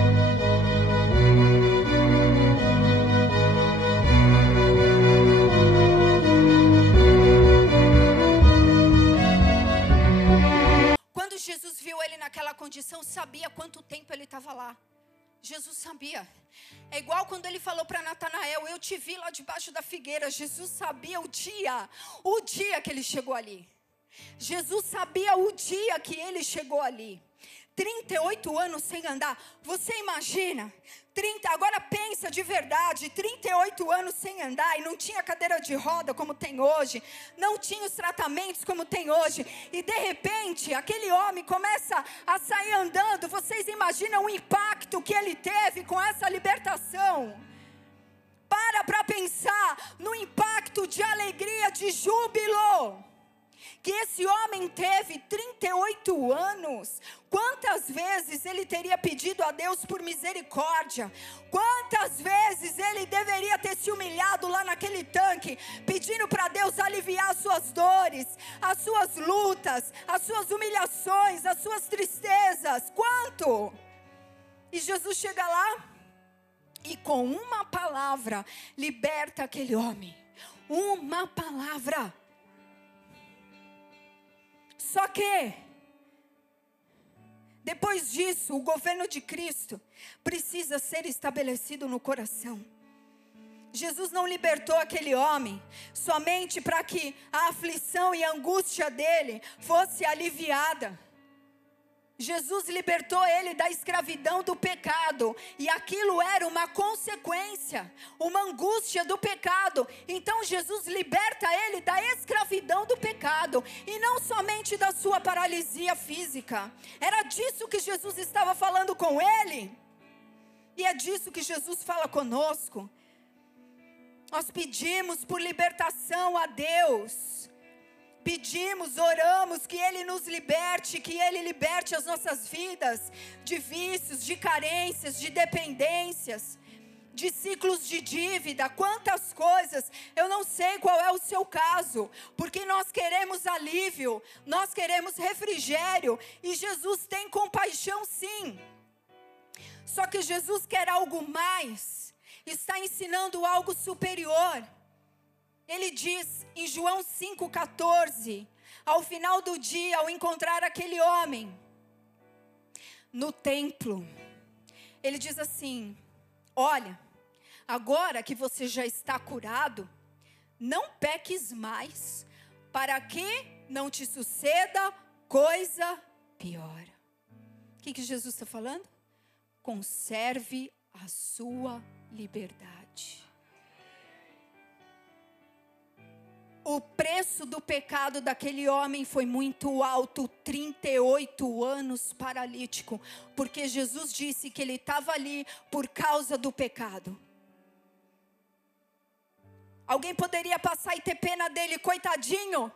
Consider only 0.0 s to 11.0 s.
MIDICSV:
0, 0, Header, 1, 8, 480
1, 0, Start_track
1, 0, Tempo, 486224
1, 1106, Time_signature, 6, 3, 24, 8
1, 7335, Tempo, 495868
1, 10749, End_track
2, 0, Start_track
2, 0, Title_t, "Violin section"
2, 0, Program_c, 0, 48
2, 0, Note_on_c, 0, 75, 31
2, 119, Note_off_c, 0, 75, 0
2, 131, Note_on_c, 0, 75, 36
2, 359, Note_off_c, 0, 75, 0
2, 371, Note_on_c, 0, 75, 38
2, 611, Note_off_c, 0, 75, 0
2, 625, Note_on_c, 0, 75, 35
2, 854, Note_off_c, 0, 75, 0
2, 866, Note_on_c, 0, 75, 35
2, 1102, Note_off_c, 0, 75, 0
2, 1107, Note_on_c, 0, 74, 39
2, 1330, Note_off_c, 0, 74, 0
2, 1342, Note_on_c, 0, 74, 36
2, 1570, Note_off_c, 0, 74, 0
2, 1582, Note_on_c, 0, 74, 39
2, 1815, Note_off_c, 0, 74, 0
2, 1827, Note_on_c, 0, 74, 41
2, 2046, Note_off_c, 0, 74, 0
2, 2058, Note_on_c, 0, 74, 36
2, 2288, Note_off_c, 0, 74, 0
2, 2300, Note_on_c, 0, 74, 34
2, 2531, Note_on_c, 0, 75, 41
2, 2536, Note_off_c, 0, 74, 0
2, 2759, Note_off_c, 0, 75, 0
2, 2771, Note_on_c, 0, 75, 35
2, 3006, Note_off_c, 0, 75, 0
2, 3017, Note_on_c, 0, 75, 42
2, 3246, Note_off_c, 0, 75, 0
2, 3258, Note_on_c, 0, 75, 44
2, 3488, Note_off_c, 0, 75, 0
2, 3500, Note_on_c, 0, 75, 39
2, 3732, Note_off_c, 0, 75, 0
2, 3743, Note_on_c, 0, 75, 42
2, 3976, Note_off_c, 0, 75, 0
2, 3986, Note_on_c, 0, 74, 49
2, 4221, Note_off_c, 0, 74, 0
2, 4243, Note_on_c, 0, 74, 43
2, 4470, Note_off_c, 0, 74, 0
2, 4483, Note_on_c, 0, 74, 48
2, 4702, Note_off_c, 0, 74, 0
2, 4714, Note_on_c, 0, 74, 51
2, 4942, Note_off_c, 0, 74, 0
2, 4953, Note_on_c, 0, 74, 49
2, 5172, Note_off_c, 0, 74, 0
2, 5183, Note_on_c, 0, 74, 44
2, 5415, Note_off_c, 0, 74, 0
2, 5419, Note_on_c, 0, 75, 48
2, 5647, Note_off_c, 0, 75, 0
2, 5659, Note_on_c, 0, 75, 42
2, 5893, Note_off_c, 0, 75, 0
2, 5915, Note_on_c, 0, 75, 52
2, 6129, Note_off_c, 0, 75, 0
2, 6140, Note_on_c, 0, 75, 52
2, 6367, Note_off_c, 0, 75, 0
2, 6379, Note_on_c, 0, 75, 50
2, 6611, Note_off_c, 0, 75, 0
2, 6623, Note_on_c, 0, 75, 52
2, 6853, Note_off_c, 0, 75, 0
2, 6854, Note_on_c, 0, 74, 55
2, 7085, Note_off_c, 0, 74, 0
2, 7097, Note_on_c, 0, 74, 50
2, 7321, Note_off_c, 0, 74, 0
2, 7333, Note_on_c, 0, 74, 48
2, 7562, Note_off_c, 0, 74, 0
2, 7574, Note_on_c, 0, 74, 51
2, 7795, Note_off_c, 0, 74, 0
2, 7807, Note_on_c, 0, 74, 44
2, 8033, Note_off_c, 0, 74, 0
2, 8045, Note_on_c, 0, 74, 47
2, 8281, Note_off_c, 0, 74, 0
2, 8286, Note_on_c, 0, 75, 47
2, 8513, Note_off_c, 0, 75, 0
2, 8524, Note_on_c, 0, 75, 38
2, 8752, Note_off_c, 0, 75, 0
2, 8764, Note_on_c, 0, 75, 40
2, 9002, Note_off_c, 0, 75, 0
2, 9018, Note_on_c, 0, 78, 40
2, 9250, Note_off_c, 0, 78, 0
2, 9262, Note_on_c, 0, 78, 37
2, 9489, Note_off_c, 0, 78, 0
2, 9500, Note_on_c, 0, 78, 34
2, 9733, Note_on_c, 0, 66, 52
2, 9734, Note_off_c, 0, 78, 0
2, 10749, Note_off_c, 0, 66, 0
2, 10749, End_track
3, 0, Start_track
3, 0, Title_t, "Viola section"
3, 0, Program_c, 1, 48
3, 0, Note_on_c, 1, 71, 36
3, 127, Note_off_c, 1, 71, 0
3, 140, Note_on_c, 1, 71, 37
3, 373, Note_off_c, 1, 71, 0
3, 386, Note_on_c, 1, 71, 34
3, 604, Note_off_c, 1, 71, 0
3, 616, Note_on_c, 1, 71, 35
3, 856, Note_off_c, 1, 71, 0
3, 869, Note_on_c, 1, 71, 33
3, 1092, Note_off_c, 1, 71, 0
3, 1104, Note_on_c, 1, 71, 41
3, 1341, Note_off_c, 1, 71, 0
3, 1354, Note_on_c, 1, 71, 35
3, 1565, Note_off_c, 1, 71, 0
3, 1577, Note_on_c, 1, 71, 38
3, 1814, Note_off_c, 1, 71, 0
3, 1826, Note_on_c, 1, 71, 38
3, 2051, Note_off_c, 1, 71, 0
3, 2063, Note_on_c, 1, 71, 34
3, 2293, Note_off_c, 1, 71, 0
3, 2305, Note_on_c, 1, 71, 39
3, 2528, Note_off_c, 1, 71, 0
3, 2539, Note_on_c, 1, 71, 41
3, 2775, Note_off_c, 1, 71, 0
3, 2787, Note_on_c, 1, 71, 41
3, 3005, Note_off_c, 1, 71, 0
3, 3017, Note_on_c, 1, 71, 45
3, 3252, Note_off_c, 1, 71, 0
3, 3264, Note_on_c, 1, 71, 41
3, 3494, Note_off_c, 1, 71, 0
3, 3504, Note_on_c, 1, 71, 39
3, 3734, Note_off_c, 1, 71, 0
3, 3759, Note_on_c, 1, 71, 41
3, 3984, Note_off_c, 1, 71, 0
3, 4000, Note_on_c, 1, 71, 51
3, 4223, Note_off_c, 1, 71, 0
3, 4235, Note_on_c, 1, 71, 44
3, 4463, Note_off_c, 1, 71, 0
3, 4474, Note_on_c, 1, 71, 49
3, 4697, Note_off_c, 1, 71, 0
3, 4709, Note_on_c, 1, 71, 48
3, 4930, Note_off_c, 1, 71, 0
3, 4942, Note_on_c, 1, 71, 44
3, 5164, Note_off_c, 1, 71, 0
3, 5175, Note_on_c, 1, 71, 46
3, 5402, Note_off_c, 1, 71, 0
3, 5414, Note_on_c, 1, 71, 54
3, 5639, Note_off_c, 1, 71, 0
3, 5651, Note_on_c, 1, 71, 48
3, 5878, Note_off_c, 1, 71, 0
3, 5890, Note_on_c, 1, 71, 50
3, 6127, Note_off_c, 1, 71, 0
3, 6145, Note_on_c, 1, 71, 52
3, 6374, Note_off_c, 1, 71, 0
3, 6385, Note_on_c, 1, 71, 48
3, 6614, Note_off_c, 1, 71, 0
3, 6628, Note_on_c, 1, 71, 48
3, 6856, Note_off_c, 1, 71, 0
3, 6871, Note_on_c, 1, 71, 56
3, 7094, Note_off_c, 1, 71, 0
3, 7106, Note_on_c, 1, 71, 51
3, 7336, Note_off_c, 1, 71, 0
3, 7351, Note_on_c, 1, 71, 53
3, 7564, Note_off_c, 1, 71, 0
3, 7575, Note_on_c, 1, 71, 51
3, 7804, Note_off_c, 1, 71, 0
3, 7816, Note_on_c, 1, 71, 45
3, 8044, Note_off_c, 1, 71, 0
3, 8055, Note_on_c, 1, 71, 42
3, 8283, Note_off_c, 1, 71, 0
3, 8294, Note_on_c, 1, 71, 50
3, 8516, Note_off_c, 1, 71, 0
3, 8528, Note_on_c, 1, 71, 41
3, 8763, Note_off_c, 1, 71, 0
3, 8773, Note_on_c, 1, 71, 39
3, 9006, Note_off_c, 1, 71, 0
3, 9007, Note_on_c, 1, 73, 37
3, 9227, Note_off_c, 1, 73, 0
3, 9239, Note_on_c, 1, 73, 38
3, 9479, Note_off_c, 1, 73, 0
3, 9491, Note_on_c, 1, 73, 35
3, 9729, Note_off_c, 1, 73, 0
3, 9730, Note_on_c, 1, 66, 46
3, 9732, Note_off_c, 1, 66, 0
3, 9732, Note_on_c, 1, 66, 45
3, 9781, Note_off_c, 1, 66, 0
3, 9860, Note_on_c, 1, 66, 32
3, 9861, Note_off_c, 1, 66, 0
3, 9861, Note_on_c, 1, 66, 36
3, 9908, Note_off_c, 1, 66, 0
3, 10103, Note_on_c, 1, 66, 48
3, 10106, Note_off_c, 1, 66, 0
3, 10106, Note_on_c, 1, 66, 47
3, 10153, Note_off_c, 1, 66, 0
3, 10343, Note_on_c, 1, 66, 38
3, 10349, Note_off_c, 1, 66, 0
3, 10349, Note_on_c, 1, 66, 33
3, 10395, Note_off_c, 1, 66, 0
3, 10467, Note_on_c, 1, 66, 52
3, 10468, Note_off_c, 1, 66, 0
3, 10468, Note_on_c, 1, 66, 50
3, 10513, Note_off_c, 1, 66, 0
3, 10582, Note_on_c, 1, 66, 35
3, 10628, Note_off_c, 1, 66, 0
3, 10749, End_track
4, 0, Start_track
4, 0, Title_t, "Violin section"
4, 0, Program_c, 2, 48
4, 0, Note_on_c, 2, 71, 31
4, 129, Note_off_c, 2, 71, 0
4, 141, Note_on_c, 2, 71, 32
4, 374, Note_off_c, 2, 71, 0
4, 389, Note_on_c, 2, 71, 38
4, 620, Note_off_c, 2, 71, 0
4, 636, Note_on_c, 2, 71, 37
4, 866, Note_off_c, 2, 71, 0
4, 882, Note_on_c, 2, 71, 32
4, 1111, Note_off_c, 2, 71, 0
4, 1131, Note_on_c, 2, 71, 39
4, 1346, Note_off_c, 2, 71, 0
4, 1358, Note_on_c, 2, 71, 37
4, 1587, Note_off_c, 2, 71, 0
4, 1597, Note_on_c, 2, 71, 37
4, 1827, Note_off_c, 2, 71, 0
4, 1840, Note_on_c, 2, 71, 40
4, 2065, Note_off_c, 2, 71, 0
4, 2077, Note_on_c, 2, 71, 38
4, 2305, Note_off_c, 2, 71, 0
4, 2318, Note_on_c, 2, 71, 36
4, 2540, Note_off_c, 2, 71, 0
4, 2551, Note_on_c, 2, 71, 43
4, 2772, Note_off_c, 2, 71, 0
4, 2783, Note_on_c, 2, 71, 39
4, 3008, Note_off_c, 2, 71, 0
4, 3020, Note_on_c, 2, 71, 41
4, 3248, Note_off_c, 2, 71, 0
4, 3260, Note_on_c, 2, 71, 45
4, 3478, Note_off_c, 2, 71, 0
4, 3490, Note_on_c, 2, 71, 44
4, 3718, Note_off_c, 2, 71, 0
4, 3730, Note_on_c, 2, 71, 38
4, 3959, Note_off_c, 2, 71, 0
4, 3971, Note_on_c, 2, 71, 47
4, 4195, Note_off_c, 2, 71, 0
4, 4207, Note_on_c, 2, 71, 44
4, 4437, Note_off_c, 2, 71, 0
4, 4449, Note_on_c, 2, 71, 43
4, 4687, Note_off_c, 2, 71, 0
4, 4699, Note_on_c, 2, 71, 47
4, 4928, Note_off_c, 2, 71, 0
4, 4940, Note_on_c, 2, 71, 51
4, 5174, Note_off_c, 2, 71, 0
4, 5206, Note_on_c, 2, 71, 43
4, 5413, Note_off_c, 2, 71, 0
4, 5425, Note_on_c, 2, 71, 50
4, 5655, Note_off_c, 2, 71, 0
4, 5667, Note_on_c, 2, 71, 48
4, 5896, Note_off_c, 2, 71, 0
4, 5907, Note_on_c, 2, 71, 50
4, 6136, Note_off_c, 2, 71, 0
4, 6152, Note_on_c, 2, 71, 54
4, 6378, Note_off_c, 2, 71, 0
4, 6389, Note_on_c, 2, 71, 54
4, 6616, Note_off_c, 2, 71, 0
4, 6629, Note_on_c, 2, 71, 47
4, 6856, Note_off_c, 2, 71, 0
4, 6867, Note_on_c, 2, 71, 54
4, 7081, Note_off_c, 2, 71, 0
4, 7093, Note_on_c, 2, 71, 48
4, 7329, Note_off_c, 2, 71, 0
4, 7351, Note_on_c, 2, 71, 50
4, 7570, Note_off_c, 2, 71, 0
4, 7582, Note_on_c, 2, 71, 51
4, 7810, Note_off_c, 2, 71, 0
4, 7821, Note_on_c, 2, 71, 52
4, 8049, Note_off_c, 2, 71, 0
4, 8063, Note_on_c, 2, 71, 44
4, 8290, Note_off_c, 2, 71, 0
4, 8315, Note_on_c, 2, 75, 45
4, 8536, Note_off_c, 2, 75, 0
4, 8549, Note_on_c, 2, 75, 40
4, 8770, Note_off_c, 2, 75, 0
4, 8782, Note_on_c, 2, 75, 39
4, 9011, Note_off_c, 2, 75, 0
4, 9018, Note_on_c, 2, 76, 39
4, 9250, Note_off_c, 2, 76, 0
4, 9261, Note_on_c, 2, 76, 38
4, 9493, Note_off_c, 2, 76, 0
4, 9509, Note_on_c, 2, 76, 30
4, 9731, Note_on_c, 2, 71, 40
4, 9732, Note_on_c, 2, 74, 41
4, 9738, Note_off_c, 2, 76, 0
4, 10749, Note_off_c, 2, 71, 0
4, 10749, Note_off_c, 2, 74, 0
4, 10749, End_track
5, 0, Start_track
5, 0, Title_t, "French horn section"
5, 0, Program_c, 3, 60
5, 0, Note_on_c, 3, 59, 54
5, 375, Note_off_c, 3, 59, 0
5, 383, Note_on_c, 3, 56, 50
5, 1103, Note_on_c, 3, 66, 60
5, 1109, Note_off_c, 3, 56, 0
5, 1825, Note_off_c, 3, 66, 0
5, 1834, Note_on_c, 3, 62, 61
5, 2298, Note_off_c, 3, 62, 0
5, 2306, Note_on_c, 3, 61, 56
5, 2543, Note_off_c, 3, 61, 0
5, 2550, Note_on_c, 3, 59, 60
5, 3260, Note_on_c, 3, 56, 58
5, 3262, Note_off_c, 3, 59, 0
5, 3978, Note_off_c, 3, 56, 0
5, 3998, Note_on_c, 3, 59, 66
5, 4465, Note_off_c, 3, 59, 0
5, 4471, Note_on_c, 3, 66, 74
5, 5402, Note_off_c, 3, 66, 0
5, 5419, Note_on_c, 3, 65, 78
5, 6135, Note_on_c, 3, 63, 81
5, 6136, Note_off_c, 3, 65, 0
5, 6683, Note_off_c, 3, 63, 0
5, 6851, Note_on_c, 3, 66, 89
5, 7557, Note_off_c, 3, 66, 0
5, 7587, Note_on_c, 3, 62, 74
5, 8056, Note_off_c, 3, 62, 0
5, 8058, Note_on_c, 3, 64, 72
5, 8292, Note_off_c, 3, 64, 0
5, 8298, Note_on_c, 3, 63, 69
5, 8999, Note_off_c, 3, 63, 0
5, 9029, Note_on_c, 3, 58, 48
5, 9727, Note_on_c, 3, 66, 42
5, 9730, Note_on_c, 3, 74, 43
5, 9731, Note_off_c, 3, 58, 0
5, 10749, Note_off_c, 3, 66, 0
5, 10749, Note_off_c, 3, 74, 0
5, 10749, End_track
6, 0, Start_track
6, 0, Title_t, "Cello section"
6, 0, Program_c, 4, 48
6, 0, Note_on_c, 4, 44, 45
6, 290, Note_off_c, 4, 44, 0
6, 377, Note_on_c, 4, 44, 41
6, 1020, Note_off_c, 4, 44, 0
6, 1111, Note_on_c, 4, 47, 48
6, 1744, Note_off_c, 4, 47, 0
6, 1831, Note_on_c, 4, 47, 48
6, 2460, Note_off_c, 4, 47, 0
6, 2552, Note_on_c, 4, 44, 49
6, 3178, Note_off_c, 4, 44, 0
6, 3263, Note_on_c, 4, 44, 53
6, 3894, Note_off_c, 4, 44, 0
6, 3982, Note_on_c, 4, 47, 59
6, 4621, Note_off_c, 4, 47, 0
6, 4710, Note_on_c, 4, 47, 57
6, 5336, Note_off_c, 4, 47, 0
6, 5425, Note_on_c, 4, 44, 64
6, 6054, Note_off_c, 4, 44, 0
6, 6146, Note_on_c, 4, 44, 63
6, 6773, Note_off_c, 4, 44, 0
6, 6856, Note_on_c, 4, 47, 67
6, 7489, Note_off_c, 4, 47, 0
6, 7572, Note_on_c, 4, 47, 58
6, 8203, Note_off_c, 4, 47, 0
6, 8290, Note_on_c, 4, 44, 55
6, 8924, Note_off_c, 4, 44, 0
6, 9011, Note_on_c, 4, 42, 46
6, 9650, Note_off_c, 4, 42, 0
6, 9736, Note_on_c, 4, 54, 58
6, 10187, Note_off_c, 4, 54, 0
6, 10221, Note_on_c, 4, 62, 68
6, 10749, Note_off_c, 4, 62, 0
6, 10749, End_track
7, 0, Start_track
7, 0, Title_t, "Double bass section"
7, 0, Program_c, 5, 48
7, 0, Note_on_c, 5, 32, 46
7, 288, Note_off_c, 5, 32, 0
7, 375, Note_on_c, 5, 32, 40
7, 1019, Note_off_c, 5, 32, 0
7, 1107, Note_on_c, 5, 35, 48
7, 1742, Note_off_c, 5, 35, 0
7, 1827, Note_on_c, 5, 35, 42
7, 2458, Note_off_c, 5, 35, 0
7, 2542, Note_on_c, 5, 32, 52
7, 3173, Note_off_c, 5, 32, 0
7, 3260, Note_on_c, 5, 32, 52
7, 3892, Note_off_c, 5, 32, 0
7, 3976, Note_on_c, 5, 35, 55
7, 4618, Note_off_c, 5, 35, 0
7, 4715, Note_on_c, 5, 35, 58
7, 5339, Note_off_c, 5, 35, 0
7, 5428, Note_on_c, 5, 32, 66
7, 6056, Note_off_c, 5, 32, 0
7, 6135, Note_on_c, 5, 32, 59
7, 6768, Note_off_c, 5, 32, 0
7, 6848, Note_on_c, 5, 35, 71
7, 7485, Note_off_c, 5, 35, 0
7, 7577, Note_on_c, 5, 35, 56
7, 8206, Note_off_c, 5, 35, 0
7, 8295, Note_on_c, 5, 32, 56
7, 8927, Note_off_c, 5, 32, 0
7, 9014, Note_on_c, 5, 30, 45
7, 9652, Note_off_c, 5, 30, 0
7, 9739, Note_on_c, 5, 35, 51
7, 9786, Note_off_c, 5, 35, 0
7, 9853, Note_on_c, 5, 35, 35
7, 9902, Note_off_c, 5, 35, 0
7, 10093, Note_on_c, 5, 35, 47
7, 10142, Note_off_c, 5, 35, 0
7, 10332, Note_on_c, 5, 35, 38
7, 10381, Note_off_c, 5, 35, 0
7, 10449, Note_on_c, 5, 35, 47
7, 10499, Note_off_c, 5, 35, 0
7, 10569, Note_on_c, 5, 35, 33
7, 10618, Note_off_c, 5, 35, 0
7, 10749, End_track
8, 0, Start_track
8, 0, Title_t, "Taiko and cinematic ensemble drums"
8, 1113, Note_on_c, 9, 41, 47
8, 1212, Note_off_c, 9, 41, 0
8, 3985, Note_on_c, 9, 41, 58
8, 4083, Note_off_c, 9, 41, 0
8, 5068, Note_on_c, 9, 41, 33
8, 5167, Note_off_c, 9, 41, 0
8, 6850, Note_on_c, 9, 41, 83
8, 6949, Note_off_c, 9, 41, 0
8, 7336, Note_on_c, 9, 41, 67
8, 7433, Note_off_c, 9, 41, 0
8, 7814, Note_on_c, 9, 41, 66
8, 7910, Note_off_c, 9, 41, 0
8, 8287, Note_on_c, 9, 41, 75
8, 8384, Note_off_c, 9, 41, 0
8, 8768, Note_on_c, 9, 41, 59
8, 8865, Note_off_c, 9, 41, 0
8, 9248, Note_on_c, 9, 41, 58
8, 9345, Note_off_c, 9, 41, 0
8, 9729, Note_on_c, 9, 41, 76
8, 9826, Note_off_c, 9, 41, 0
8, 10094, Note_on_c, 9, 41, 65
8, 10191, Note_off_c, 9, 41, 0
8, 10457, Note_on_c, 9, 41, 70
8, 10553, Note_off_c, 9, 41, 0
8, 10749, End_track
0, 0, End_of_file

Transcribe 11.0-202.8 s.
quando Jesus viu ele naquela condição, sabia quanto tempo ele estava lá. Jesus sabia. É igual quando ele falou para Natanael: Eu te vi lá debaixo da figueira. Jesus sabia o dia, o dia que ele chegou ali. Jesus sabia o dia que ele chegou ali. 38 anos sem andar. Você imagina? 30, agora pensa de verdade, 38 anos sem andar e não tinha cadeira de roda como tem hoje, não tinha os tratamentos como tem hoje, e de repente aquele homem começa a sair andando. Vocês imaginam o impacto que ele teve com essa libertação? Para para pensar no impacto de alegria, de júbilo que esse homem teve 38 anos. Quantas vezes ele teria pedido a Deus por misericórdia? Quantas vezes ele deveria ter se humilhado lá naquele tanque, pedindo para Deus aliviar as suas dores, as suas lutas, as suas humilhações, as suas tristezas? Quanto? E Jesus chega lá e com uma palavra liberta aquele homem. Uma palavra. Só que, depois disso, o governo de Cristo precisa ser estabelecido no coração. Jesus não libertou aquele homem somente para que a aflição e a angústia dele fosse aliviada. Jesus libertou ele da escravidão do pecado, e aquilo era uma consequência, uma angústia do pecado. Então Jesus liberta ele da escravidão do pecado, e não somente da sua paralisia física. Era disso que Jesus estava falando com ele, e é disso que Jesus fala conosco. Nós pedimos por libertação a Deus. Pedimos, oramos que Ele nos liberte, que Ele liberte as nossas vidas de vícios, de carências, de dependências, de ciclos de dívida, quantas coisas. Eu não sei qual é o seu caso, porque nós queremos alívio, nós queremos refrigério e Jesus tem compaixão sim. Só que Jesus quer algo mais está ensinando algo superior. Ele diz em João 5,14: ao final do dia, ao encontrar aquele homem no templo, ele diz assim: Olha, agora que você já está curado, não peques mais, para que não te suceda coisa pior. O que, que Jesus está falando? Conserve a sua liberdade. O preço do pecado daquele homem foi muito alto 38 anos paralítico porque Jesus disse que ele estava ali por causa do pecado. Alguém poderia passar e ter pena dele, coitadinho.